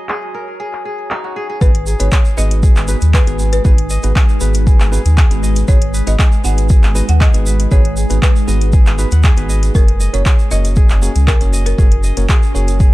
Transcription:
Already playing: ambient pad F#4 C#5 G#5 A#5, kora D#5
0.09 kora G#4, clap
0.34 kora A#4
0.60 kora G#4
0.73 clap
0.85 kora G#4
1.11 kora D#4, clap
1.24 kora F#4
1.36 kora G#4
1.50 kora G#4
1.61 analog synth bass G#1, ambient pad G#3 D#4 G#4 B4, tine electric piano B3 D#4 F#4 G#4 B4, kora G#4, marimba B4, kick, shaker
1.75 closed hi-hat
1.87 kora G#4, shaker
2.00 analog synth bass G#1, tine electric piano B3 D#4 F#4 G#4 B4, marimba C#5, closed hi-hat, shaker
2.12 kora G#4, kick, clap, shaker
2.25 shaker
2.37 analog synth bass G#1, tine electric piano B3 D#4 F#4 G#4 B4, marimba D#5, kora D#5, shaker
2.51 closed hi-hat, shaker
2.63 kora G#4, kick, shaker
2.76 analog synth bass G#1, clap, shaker
2.88 tine electric piano B3 D#4 F#4 G#4 B4, kora B4, shaker
3.01 analog synth bass D#2, closed hi-hat, shaker
3.14 kora G#4, marimba B4, kick, clap, shaker
3.27 analog synth bass G#1, tine electric piano B3 D#4 F#4 G#4 B4, closed hi-hat, shaker
3.39 kora G#4, shaker
3.53 marimba B4, closed hi-hat, shaker
3.65 analog synth bass G#1, tine electric piano B3 D#4 F#4 G#4 B4, kora G#4, kick, shaker
3.78 closed hi-hat
3.90 kora D#5, shaker
4.03 analog synth bass G#1, tine electric piano B3 D#4 F#4 G#4 B4, closed hi-hat, shaker
4.16 kora G#4, kick, clap, shaker
4.29 shaker
4.41 analog synth bass G#1, tine electric piano B3 D#4 F#4 G#4 B4, kora B4, shaker
4.54 closed hi-hat, shaker
4.67 kora G#4, kick, shaker
4.80 analog synth bass G#1, clap, shaker
4.92 tine electric piano B3 D#4 F#4 G#4 B4, kora G#4, shaker
5.05 analog synth bass D#2, closed hi-hat, shaker
5.17 kora G#4, kick, clap, shaker
5.31 analog synth bass G#1, tine electric piano B3 D#4 F#4 G#4 B4, closed hi-hat, shaker
5.43 kora D#5, shaker
5.56 closed hi-hat, shaker
5.68 analog synth bass G#1, tine electric piano B3 D#4 F#4 G#4 B4, kora G#4, marimba C#5, kick, shaker
5.82 closed hi-hat
5.94 kora B4, shaker
6.07 analog synth bass G#1, tine electric piano B3 D#4 F#4 G#4 B4, marimba D#5, closed hi-hat, shaker
6.19 kora G#4, kick, clap, shaker
6.32 shaker
6.44 analog synth bass G#1, tine electric piano B3 D#4 F#4 G#4 B4, kora G#4, marimba F#5, shaker
6.58 closed hi-hat, shaker
6.69 kora G#4, kick, shaker
6.83 analog synth bass G#1, clap, shaker
6.95 tine electric piano B3 D#4 F#4 G#4 B4, kora D#5, shaker
7.09 analog synth bass D#2, marimba F#5, closed hi-hat, shaker
7.21 kora G#4, marimba D#5, kick, clap, shaker
7.33 analog synth bass G#1, tine electric piano B3 D#4 F#4 G#4 B4, closed hi-hat, shaker
7.46 kora B4, shaker
7.60 closed hi-hat, shaker
7.71 analog synth bass G#1, tine electric piano B3 D#4 F#4 G#4 B4, kora G#4, marimba C#5, kick, shaker
7.85 closed hi-hat
7.97 kora G#4, shaker
8.10 analog synth bass G#1, tine electric piano B3 D#4 F#4 G#4 B4, closed hi-hat, shaker
8.22 kora G#4, marimba B4, kick, clap, shaker
8.36 shaker
8.47 analog synth bass G#1, tine electric piano B3 D#4 F#4 G#4 B4, kora D#5, shaker
8.61 closed hi-hat, shaker
8.73 kora G#4, kick, shaker
8.86 analog synth bass G#1, clap, shaker
8.98 tine electric piano B3 D#4 F#4 G#4 B4, kora B4, shaker
9.11 analog synth bass D#2, kora F#5, closed hi-hat, shaker
9.23 kora G#4, kick, clap, shaker
9.37 analog synth bass G#1, tine electric piano B3 D#4 F#4 G#4 B4, kora B4, closed hi-hat, shaker
9.49 kora D#5, shaker
9.63 closed hi-hat, shaker
9.75 analog synth bass F#1, tine electric piano A#3 C#4 F#4 A#4 C#5, ambient pad C#4 F#4 A#4, kora G#4, marimba A#4, kick, shaker
9.88 closed hi-hat
10.00 kora D#5, shaker
10.14 analog synth bass F#1, tine electric piano A#3 C#4 F#4 A#4 C#5, marimba C#5, closed hi-hat, shaker
10.26 kora G#4, kick, clap, shaker
10.39 shaker
10.51 analog synth bass F#1, tine electric piano A#3 C#4 F#4 A#4 C#5, kora D#5, marimba D#5, shaker
10.65 closed hi-hat, shaker
10.76 kora G#4, kick, shaker
10.89 analog synth bass F#1, clap, shaker
11.02 tine electric piano A#3 C#4 F#4 A#4 C#5, kora G#4, shaker
11.15 analog synth bass C#2, closed hi-hat, shaker
11.27 kora G#4, marimba A#4, kick, clap, shaker
11.41 analog synth bass F#1, tine electric piano A#3 C#4 F#4 A#4 C#5, closed hi-hat, shaker
11.53 kora D#5, shaker
11.66 marimba A#4, closed hi-hat, shaker
11.78 analog synth bass F#1, tine electric piano A#3 C#4 F#4 A#4 C#5, kora G#4, kick, shaker
11.92 closed hi-hat
12.03 kora D#5, shaker
12.17 analog synth bass F#1, tine electric piano A#3 C#4 F#4 A#4 C#5, closed hi-hat, shaker
12.29 kora G#4, kick, clap, shaker
12.43 shaker
12.55 analog synth bass F#1, tine electric piano A#3 C#4 F#4 A#4 C#5, kora G#4, shaker
12.68 closed hi-hat, shaker
12.80 kora G#4, kick, shaker

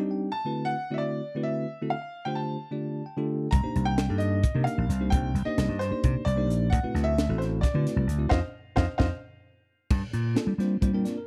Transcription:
0.00 tine electric piano G3 C4 D4 D#4 G4
0.11 tine electric piano G5
0.32 grand piano A5
0.45 tine electric piano D3 A3 C4 E4 F#4 B4
0.65 grand piano F#5
0.90 tine electric piano D3 A3 C4 E4 F#4 D5, grand piano E5
0.98 grand piano D5
1.35 tine electric piano D3 A3 C4 E4 F#4 B4
1.43 grand piano E5
1.82 tine electric piano D3 A3 C4 E4 F#4 A4
1.90 grand piano F5
2.25 tine electric piano D3 A3 D4 F4 G4 C5, grand piano G5
2.35 grand piano A5
2.71 tine electric piano D3 A3 D4 F4 G4 D5
3.06 tine electric piano G5
3.17 tine electric piano D3 A3 D4 F4 G4 A4
3.51 slap bass C2, grand piano A#5, kick, closed hi-hat
3.63 tine electric piano A#3 D4 D#4 G4 C5, muted slap bass stroke
3.76 slap bass C2, closed hi-hat
3.85 grand piano G5
3.98 snare, closed hi-hat
4.08 slap bass G2, tine electric piano A#3 D4 D#4 G4 A4
4.18 grand piano D#5, closed hi-hat
4.43 muted slap bass stroke, kick, closed hi-hat
4.54 slap bass C3, tine electric piano A#3 D4 D#4 G4 A#4
4.64 grand piano F5, closed hi-hat
4.78 slap bass A#1
4.89 slap bass C2, closed hi-hat
5.00 tine electric piano A#3 D4 D#4 G4 C5
5.10 slap bass C2, grand piano G5, kick, closed hi-hat
5.34 slap bass C2, closed hi-hat
5.45 tine electric piano A#3 D4 D#4 G4 C5, grand piano D#5, muted slap bass stroke
5.58 slap bass C2, snare, closed hi-hat
5.69 slap bass G2
5.79 grand piano C5, snare, closed hi-hat
5.91 tine electric piano A#3 D4 D#4 G4 D5, muted slap bass stroke
6.04 slap bass C3, kick, closed hi-hat
6.15 muted slap bass stroke
6.25 slap bass C2, grand piano D5, closed hi-hat
6.36 tine electric piano A#3 D4 D#4 G4 C5
6.48 slap bass A#1, closed hi-hat
6.70 slap bass D2, grand piano F#5, kick, closed hi-hat
6.83 tine electric piano A3 C4 E4 F#4 B4, muted slap bass stroke
6.94 slap bass D2, snare, closed hi-hat
7.04 grand piano E5
7.18 snare, closed hi-hat
7.29 slap bass A1, tine electric piano A3 C4 E4 F#4 A4
7.38 grand piano C5, snare, closed hi-hat
7.61 grand piano D5, muted slap bass stroke, kick, snare, closed hi-hat
7.74 slap bass D3, tine electric piano A3 C4 E4 F#4 B4
7.87 snare, closed hi-hat
7.96 slap bass C2
8.07 slap bass D2, closed hi-hat
8.19 tine electric piano A3 C4 E4 F#4 D5
8.29 slap bass F2, tine electric piano C4 D#4 F4, grand piano C5 D#5 F5, kick, snare
8.76 slap bass F2, tine electric piano C4 D#4 F4, grand piano C5 D#5 F5, kick, snare
8.98 slap bass F2, tine electric piano C4 D#4 F4, grand piano C5 D#5 F5, kick, snare
9.91 slap bass G2, kick, crash
10.13 slap bass A#2, closed hi-hat
10.35 tine electric piano A#3 C4 D4 F4 A4, snare, closed hi-hat
10.47 slap bass G3
10.58 slap bass G3, tine electric piano A#3 C4 D4 F4 C5, snare, closed hi-hat
10.81 slap bass G3, tine electric piano A#3 C4 D4 F4 C5, kick, closed hi-hat
10.94 tine electric piano A#3 C4 D4 F4 A#4 G5
11.05 tine electric piano D5, snare, closed hi-hat
11.17 tine electric piano A#4

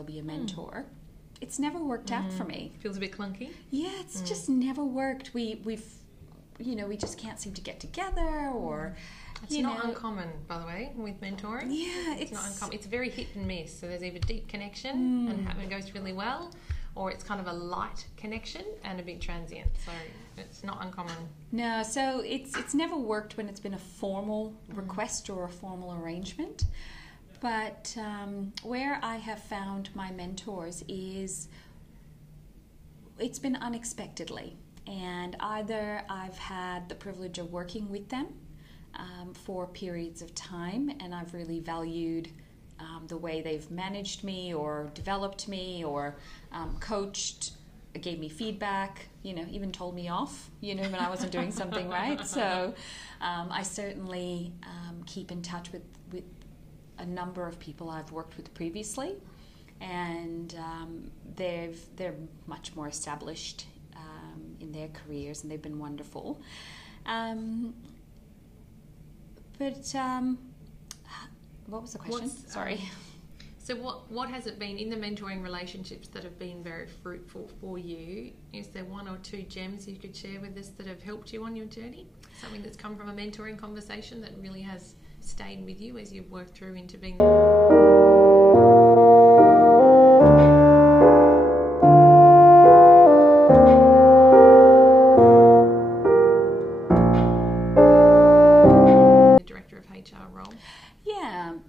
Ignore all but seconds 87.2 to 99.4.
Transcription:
Already playing: grand piano D#2, bassoon G#3
87.70 bassoon G3, grand piano D#4 G4 A#4
88.54 grand piano A#2, bassoon A#3
88.96 bassoon A#3
89.37 grand piano D#4 G4 A#4
89.80 bassoon C4
90.20 grand piano D2, bassoon D4
91.01 grand piano F4 G#4 B4
91.83 grand piano D3, bassoon F4
92.64 grand piano F4 G#4 B4
93.07 bassoon D4
93.49 grand piano D#2, bassoon C4
94.32 grand piano G4 A#4
95.17 grand piano A#2, bassoon A#3
96.04 grand piano G4 A#4
96.90 grand piano A#1
97.76 bassoon D4, grand piano G#4 C5
98.63 grand piano C2 D#4 G4 C5, bassoon C4

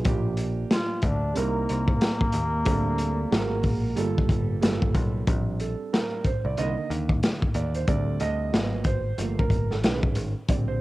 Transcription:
0.03 picked electric bass A#1, grand piano F3 A#3 D4 G4, kick, closed hi-hat
0.37 closed hi-hat
0.71 trombone F4, snare, closed hi-hat
1.02 picked electric bass D2, trombone D4, kick, closed hi-hat
1.34 picked electric bass C2, grand piano G3 C4 D#4 A#4, closed hi-hat
1.39 trombone A#3
1.69 picked electric bass C2, closed hi-hat
1.88 kick
2.01 snare, closed hi-hat
2.21 kick
2.32 picked electric bass D#2, closed hi-hat
2.65 picked electric bass D2, grand piano G3 C4 D4 A4, kick, closed hi-hat
2.98 closed hi-hat
3.31 picked electric bass G#1, grand piano G#3 A#3 F#4 G#4, snare, closed hi-hat
3.39 grand piano A#4
3.63 picked electric bass A#1, kick, open hi-hat
3.96 picked electric bass G1, grand piano G3 A#3 F4 A4, closed hi-hat
4.18 kick
4.29 picked electric bass G1, kick, closed hi-hat
4.61 picked electric bass G1, grand piano G3 A#3 F4 A4, snare, closed hi-hat
4.82 kick
4.94 picked electric bass B1, kick, closed hi-hat
5.27 picked electric bass A#1, grand piano G3 C4 D4, kick, closed hi-hat
5.60 grand piano A4, closed hi-hat
5.93 grand piano A#4, snare, closed hi-hat
6.24 grand piano C5, kick, closed hi-hat
6.45 picked electric bass C2, grand piano D5
6.57 picked electric bass C2, grand piano D3 D#3 A#3 D#5, closed hi-hat
6.77 muted picked electric bass stroke
6.90 picked electric bass D#2, closed hi-hat
7.09 kick
7.23 snare, closed hi-hat
7.42 kick
7.54 picked electric bass D#2, grand piano D5, closed hi-hat
7.75 grand piano C5, closed hi-hat
7.87 picked electric bass D2, grand piano G3 A3 C4 D5, kick, closed hi-hat
8.20 picked electric bass D2, grand piano D#5, closed hi-hat
8.52 picked electric bass G#1, grand piano F#3 A#3 B3, snare, closed hi-hat
8.84 grand piano C5, kick, closed hi-hat
9.18 picked electric bass G1, grand piano F3 A3 A#3, closed hi-hat
9.39 grand piano A#4, kick
9.50 kick, closed hi-hat
9.71 grand piano A4, snare
9.83 picked electric bass B1, grand piano D#3 G#3 C#4 B4, snare, closed hi-hat
10.03 kick
10.15 picked electric bass G#1, closed hi-hat
10.48 picked electric bass A#1, grand piano D3 G3 C4 D5, kick, closed hi-hat
10.68 grand piano C5

